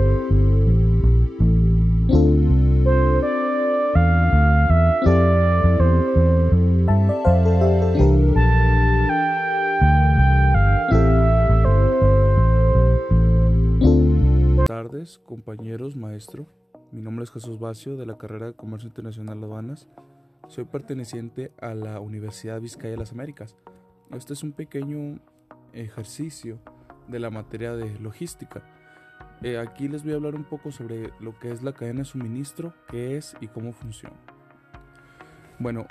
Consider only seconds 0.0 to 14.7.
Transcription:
Already playing: fingered electric bass G1, fm electric piano C4 E4 G4 A4, soft synth lead C5
0.30 fingered electric bass G1
0.67 fingered electric bass A1
1.03 fingered electric bass A#1
1.40 fingered electric bass A1
2.09 fingered electric bass D2, fm electric piano C4 D4 F4
2.15 fm electric piano A4
2.49 fingered electric bass C2
2.85 soft synth lead C5
3.22 soft synth lead D5
3.95 fingered electric bass E2, soft synth lead F5
4.33 fingered electric bass D2
4.69 fingered electric bass E2, soft synth lead E5
5.02 fm electric piano C4 E4 G4
5.06 fingered electric bass F2, fm electric piano A4, soft synth lead D5
5.64 fingered electric bass F2
5.80 fingered electric bass E2, soft synth lead C5
6.16 fingered electric bass E2
6.52 fingered electric bass F2
6.88 fingered electric bass G2, fm electric piano E5 A5
7.09 fm electric piano D5
7.25 fingered electric bass F2, fm electric piano C5 F5
7.45 fm electric piano A4
7.61 fm electric piano G4 E5
7.82 fm electric piano A4
7.95 fm electric piano E3 D4
7.99 fingered electric bass C2, fm electric piano G4 A#4
8.35 fingered electric bass A#1, soft synth lead A5
9.09 soft synth lead G5
9.81 fingered electric bass D2
10.18 fingered electric bass C2, soft synth lead G5
10.54 fingered electric bass G1, soft synth lead F5
10.88 fingered electric bass A1, fm electric piano C4 E4 G4, soft synth lead E5
10.95 fm electric piano A4
11.49 fingered electric bass A1
11.64 fingered electric bass G1, soft synth lead C5
12.02 fingered electric bass G1
12.37 fingered electric bass A1
12.75 fingered electric bass A#1
13.11 fingered electric bass A1
13.81 fingered electric bass D2, fm electric piano C4 D4 F4
13.87 fm electric piano A4
14.21 fingered electric bass C2
14.57 soft synth lead C5

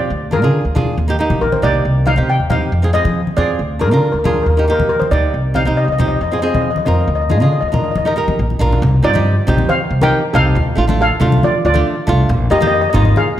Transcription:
Already playing: nylon-string guitar F4 G4, steel pan D5
0.10 upright bass D2
0.31 nylon-string guitar D4 F4 G#4, steel pan A#4, high conga
0.42 upright bass D3, nylon-string guitar D4 F4 G#4
0.65 upright bass D2
0.75 nylon-string guitar D4 F4 G#4, high conga, low conga
0.97 upright bass D#2, high conga
1.08 nylon-string guitar A#3 D#4 G4
1.19 nylon-string guitar A#3 D#4 G4
1.30 upright bass D#3, high conga, low conga
1.41 upright bass A#1, steel pan A#4
1.52 steel pan C5, high conga
1.62 upright bass C2, nylon-string guitar A#3 D#4 G4, steel pan D5, low conga
1.85 upright bass C2
2.06 nylon-string guitar C4 D#4 G4, steel pan F5, high conga
2.16 upright bass C3, nylon-string guitar C4 D#4 G4
2.30 steel pan G5
2.40 upright bass D#2
2.50 nylon-string guitar C4 D#4 G4, steel pan F5, high conga, low conga
2.72 upright bass F2
2.82 nylon-string guitar C4 F4 G#4
2.93 nylon-string guitar C4 F4 G#4, steel pan D#5
3.05 upright bass F3, high conga, low conga
3.27 high conga
3.37 upright bass F2, nylon-string guitar C4 F4 G#4, steel pan D5, low conga
3.59 upright bass D2
3.79 nylon-string guitar D4 F4 G#4, steel pan A#4, high conga
3.90 upright bass D3, nylon-string guitar D4 F4 A#4, steel pan A#4
3.97 steel pan A#4
4.05 steel pan A#4
4.12 upright bass D2, steel pan A#4
4.19 steel pan A#4
4.24 nylon-string guitar D4 F4 G#4, steel pan A#4, high conga, low conga
4.34 steel pan A#4
4.42 upright bass D#2, steel pan A#4
4.50 steel pan A#4
4.57 nylon-string guitar A#3 D#4 G4, steel pan A#4
4.64 nylon-string guitar A#3 D#4, steel pan A#4
4.70 nylon-string guitar G4, steel pan A#4
4.79 upright bass D#3, high conga, low conga
4.89 steel pan A#4
5.00 steel pan C5, high conga
5.11 upright bass D2, nylon-string guitar A#3 D#4 G4, steel pan D5, low conga
5.34 upright bass C2
5.54 nylon-string guitar C4 D#4 G4, steel pan F5, high conga
5.65 upright bass C3, nylon-string guitar C4 D#4 G4
5.77 steel pan D#5
5.84 upright bass C2, steel pan D#5
5.92 steel pan D#5
5.98 nylon-string guitar C4 D#4 G4, steel pan D#5, high conga, low conga
6.08 steel pan D#5
6.15 steel pan D#5
6.21 upright bass F2, steel pan D#5
6.31 nylon-string guitar C4 F4 G#4, steel pan D#5
6.39 nylon-string guitar C4 F4, steel pan D#5
6.43 nylon-string guitar G#4, steel pan D#5
6.54 upright bass F3, steel pan D#5, high conga, low conga
6.62 steel pan D#5
6.70 steel pan D#5
6.76 steel pan D#5, high conga
6.85 upright bass F2, nylon-string guitar C4 F4 A#4, steel pan D#5, low conga
6.93 steel pan D#5
7.01 steel pan D#5
7.07 upright bass D2, steel pan D#5
7.15 steel pan D#5
7.21 steel pan D#5
7.29 nylon-string guitar D4 F4 G#4, steel pan D#5, high conga
7.38 upright bass D3, nylon-string guitar D4 F4, steel pan D#5
7.42 nylon-string guitar G#4, steel pan D#5
7.53 steel pan D#5
7.61 upright bass D2, steel pan D#5
7.68 nylon-string guitar D4, steel pan D#5
7.73 nylon-string guitar F4 A#4, steel pan D#5, high conga, low conga
7.84 steel pan D#5
7.91 steel pan D#5
7.96 upright bass D#2, steel pan D#5, high conga
8.05 nylon-string guitar D#4 G4 A#4, steel pan D#5
8.13 nylon-string guitar D#4 G4, steel pan D#5
8.18 nylon-string guitar A#4
8.28 upright bass F2, high conga
8.39 upright bass A#1
8.50 high conga
8.59 upright bass A#1, nylon-string guitar D4 F4 A#4, low conga
8.72 low conga
8.82 upright bass C2, low conga
9.02 upright bass G2, nylon-string guitar C4 D#4 G4, steel pan F4 D5
9.13 nylon-string guitar C4 D#4 G4, high conga
9.47 upright bass A#1, nylon-string guitar C4 D#4 G4, low conga
9.58 high conga
9.69 steel pan C5 F5, high conga
9.90 upright bass C2
10.01 nylon-string guitar C4 D#4 G4, steel pan A#4 G5, high conga
10.33 upright bass C2, nylon-string guitar C4 D#4 G4, steel pan A4 F5, low conga
10.55 upright bass D2, low conga
10.75 upright bass A1, nylon-string guitar A3 D4 F4
10.88 nylon-string guitar A3 D4 F4, high conga
11.01 steel pan A4 F5
11.20 upright bass C2, nylon-string guitar A3 D4 F4, low conga
11.32 high conga
11.43 steel pan F4 D5, high conga
11.65 upright bass D2, steel pan F4 D5
11.74 nylon-string guitar A3 D4 F4, high conga
12.07 upright bass C2, nylon-string guitar A3 D4 F4, low conga
12.29 upright bass A#1, low conga
12.50 upright bass F2, nylon-string guitar A#3 D#4 F4, steel pan G4 D#5
12.59 nylon-string guitar A#3 D#4 G4, steel pan D#5, high conga
12.67 steel pan D#5
12.74 steel pan D#5
12.81 steel pan D#5
12.90 nylon-string guitar A#3 D#4, steel pan D#5
12.94 upright bass G#1, nylon-string guitar F4, steel pan D#5, low conga
13.05 steel pan D#5, high conga
13.16 steel pan G#4 F5, high conga

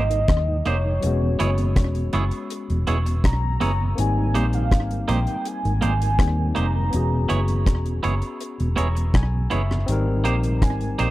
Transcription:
Already playing: fingered electric bass G#1, tine electric piano C3 G3 A#3 D#4, soft synth lead D#5
0.10 tonewheel organ G#2 D#3, closed hi-hat
0.28 fingered electric bass D#2, kick, cross-stick, closed hi-hat
0.48 tonewheel organ G#2 D#3
0.66 fingered electric bass F1, tonewheel organ G3 A#3 C4, clean electric guitar A#3 D#4 G4 C5, soft synth lead C#5, closed hi-hat
0.85 tonewheel organ G#2 D#3
1.00 fingered electric bass E1, tine electric piano F#3 B3 C#4, closed hi-hat
1.07 tine electric piano G#3 F#4
1.22 tonewheel organ E2 B2
1.39 fingered electric bass F#1, tonewheel organ E3 G#3 C#4, clean electric guitar B3 E4 G#4 C#5, closed hi-hat
1.58 tonewheel organ E2 B2, closed hi-hat
1.76 fingered electric bass E1, kick, cross-stick, closed hi-hat
1.95 tonewheel organ E2 B2, closed hi-hat
2.13 fingered electric bass F#1, tonewheel organ E3 G#3 C#4, clean electric guitar B3 E4 G#4 C#5, closed hi-hat
2.31 closed hi-hat
2.50 closed hi-hat
2.70 fingered electric bass E1, tonewheel organ E2 B2, closed hi-hat
2.87 fingered electric bass E1, tonewheel organ E3 G#3 C#4, clean electric guitar B3 E4 G#4 C#5, closed hi-hat
3.06 tonewheel organ E2 B2, muted clean electric guitar stroke, closed hi-hat
3.24 fingered electric bass B1, soft synth lead A#5, kick, cross-stick, closed hi-hat
3.44 tonewheel organ E2 B2
3.60 fingered electric bass F#1, tonewheel organ E3 G#3 C#4, clean electric guitar B3 E4 G#4 C#5, closed hi-hat
3.81 tonewheel organ E2 B2
3.95 fingered electric bass G#1, tine electric piano A#3 C4 D#4, closed hi-hat
4.00 tine electric piano G3, soft synth lead G#5
4.18 tonewheel organ G#2 D#3
4.35 fingered electric bass A#1, tonewheel organ G3 A#3 C4, clean electric guitar A#3 D#4 G4 C5, closed hi-hat
4.53 tonewheel organ G#2 D#3, soft synth lead F5, closed hi-hat
4.72 fingered electric bass G#1, kick, cross-stick, closed hi-hat
4.91 tonewheel organ G#2 D#3, closed hi-hat
5.08 fingered electric bass A#1, tonewheel organ G3 A#3 C4, clean electric guitar A#3 D#4 G4 C5, soft synth lead G5, closed hi-hat
5.27 tonewheel organ G#2 D#3, closed hi-hat
5.45 soft synth lead G#5, closed hi-hat
5.65 fingered electric bass G#1, tonewheel organ G#2 D#3, closed hi-hat
5.81 fingered electric bass G#1, tonewheel organ G3 A#3 C4, clean electric guitar A#3 D#4 G4 C5, closed hi-hat
6.02 tonewheel organ G#2 D#3, closed hi-hat
6.18 fingered electric bass D#2, tine electric piano G3 A#3 C4 D#4, kick, cross-stick, closed hi-hat
6.38 tonewheel organ G#2 D#3
6.55 fingered electric bass F1, tonewheel organ G3 A#3 C4, clean electric guitar A#3 D#4 G4 C5, soft synth lead A#5, closed hi-hat
6.75 tonewheel organ G#2 D#3
6.90 fingered electric bass E1, tine electric piano B3 C#4, closed hi-hat
6.95 tine electric piano F#4 G#4
7.12 tonewheel organ E2 B2
7.29 fingered electric bass F#1, tonewheel organ E3 G#3 C#4, clean electric guitar B3 E4 G#4 C#5, closed hi-hat
7.48 tonewheel organ E2 B2, closed hi-hat
7.66 fingered electric bass E1, kick, cross-stick, closed hi-hat
7.86 tonewheel organ E2 B2, closed hi-hat
8.03 fingered electric bass F#1, tonewheel organ E3 G#3 C#4, clean electric guitar B3 E4 G#4 C#5, closed hi-hat
8.22 closed hi-hat
8.41 closed hi-hat
8.60 fingered electric bass E1, tonewheel organ E2 B2, closed hi-hat
8.76 fingered electric bass E1, tonewheel organ E3 G#3 C#4, clean electric guitar B3 E4 G#4 C#5, tine electric piano A#5, closed hi-hat
8.95 tonewheel organ E2 B2, muted clean electric guitar stroke, closed hi-hat
9.14 fingered electric bass B1, tine electric piano G#5, kick, cross-stick, closed hi-hat
9.34 tonewheel organ E2 B2
9.50 fingered electric bass F#1, tonewheel organ E3 G#3 C#4, clean electric guitar B3 E4 G#4 C#5, tine electric piano E5, closed hi-hat
9.71 tonewheel organ E2 B2, cross-stick
9.86 fingered electric bass G#1, tine electric piano G3 C4 D#4, closed hi-hat
9.92 tine electric piano A#4
10.07 tonewheel organ G#2 D#3
10.24 fingered electric bass A#1, tonewheel organ G3 A#3 C4, clean electric guitar A#3 D#4 G4 C5, closed hi-hat
10.43 tonewheel organ G#2 D#3, closed hi-hat
10.57 soft synth lead A#5
10.62 fingered electric bass G#1, soft synth lead G#5, kick, cross-stick, closed hi-hat
10.81 tonewheel organ G#2 D#3, closed hi-hat
10.99 fingered electric bass A#1, tonewheel organ G3 A#3 C4, clean electric guitar A#3 D#4 G4 C5, soft synth lead G5, closed hi-hat

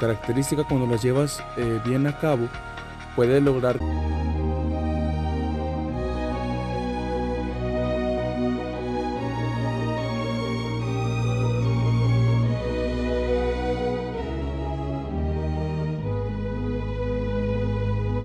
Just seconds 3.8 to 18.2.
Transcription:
Already playing: cello section D#2, double bass section D#2, viola section C4 D#4, violin section G4 A#5
3.92 viola section D#4 G4, violin section A#4 G#5
4.14 viola section C4 D#4
4.32 viola section D#4 G4, violin section C5 G5
4.56 viola section C4 D#4
4.73 viola section D#4 G4, violin section D#5
4.94 viola section C4 D#4
5.11 viola section D#4 G4, violin section A#4
5.34 viola section C4 D#4
5.53 viola section D#4 G4, violin section C5
5.74 viola section C4 D#4
5.93 double bass section B1, cello section B2, viola section B3 F#4, violin section D#5 G#5
6.14 viola section D#4 B4
6.33 viola section B3 F#4, violin section C#5
6.53 viola section D#4 B4
6.72 viola section B3 F#4, violin section B4
6.95 viola section D#4 B4
7.14 viola section B3 F#4
7.34 viola section D#4 B4
7.53 viola section B3 F#4, violin section D#5 F#5
7.74 viola section D#4 B4
7.95 viola section B3 F#4
8.16 viola section D#4 B4
8.35 viola section B3 F#4, violin section D#5
8.57 viola section D#4 B4
8.76 viola section B3 F#4, violin section B4 G#5
8.97 viola section D#4 B4
9.18 double bass section A#1, cello section A#2, viola section C#4 G4, violin section C#5 A#5
9.39 viola section D#4 A#4
9.59 viola section C#4 G4, violin section D#5
9.80 viola section D#4 A#4
9.99 viola section C#4 G4, violin section C#5 C#6
10.22 viola section D#4 A#4
10.40 viola section C#4 G4, violin section A#4
10.62 viola section D#4 A#4
10.80 viola section C#4 G4, violin section G4 D#6
11.02 viola section D#4 A#4
11.21 viola section C#4 G4, violin section B4
11.42 viola section D#4 A#4
11.61 viola section C#4 G4, violin section A#4 C#6
11.83 viola section D#4 A#4
12.04 viola section C#4 G4, violin section C#5
12.25 viola section D#4 A#4
12.45 double bass section B1, cello section B2, viola section B3 G#4, violin section B4 D#5
12.67 viola section D#4 B4
12.89 viola section B3 G#4
13.11 viola section D#4 B4
13.31 viola section B3 G#4, violin section F#5
13.55 viola section D#4 B4
13.75 viola section B3 G#4
13.99 viola section D#4 B4
14.16 double bass section C#2, cello section C#3, violin section A#4 E5
14.20 viola section E4 G#4
14.42 viola section C#4 E4
14.62 viola section E4 G#4, violin section G#4
14.87 viola section C#4 E4
15.07 double bass section D#2, cello section D#3, viola section G3 G4, violin section G4 D#5
15.32 viola section A#3 A#4
15.55 viola section G3 G4, violin section A#4
15.79 viola section A#3 A#4
16.01 double bass section G#1, cello section G#2, viola section B3 G#4, violin section B4
16.29 viola section G#3 B4
16.52 viola section B3 G#4
16.77 viola section G#3 B4
17.01 viola section B3 G#4
17.26 viola section G#3 B4
17.50 viola section B3 G#4
17.75 viola section G#3 B4
17.99 viola section B3 G#4

